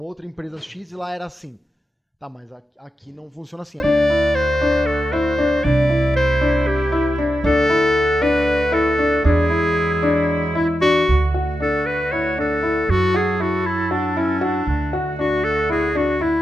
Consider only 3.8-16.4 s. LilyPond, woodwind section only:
\new Staff \with { instrumentName = "Woodwind section" } { \time 7/8 \key d \mixolydian \tempo 4 = 116 << { <d fis'>2.~ <d fis'>8 | <c e'>2.~ <c e'>8 | <d fis'>2.~ <d fis'>8 | <fis e'>2.~ <fis e'>8 |
\key d \lydian <d fis'>2.~ <d fis'>8 | <fis a'>2.~ <fis a'>8 | <d fis'>2.~ <d fis'>8 | } \\ { a2.~ a8~ | a2.~ a8 | a2.~ a8 | gis2.~ gis8 |
a2.~ a8 | e'2.~ e'8 | a2.~ a8 | } >> }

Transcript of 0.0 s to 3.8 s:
outra empresa X e lá era assim. Tá, mas aqui- não funciona assim.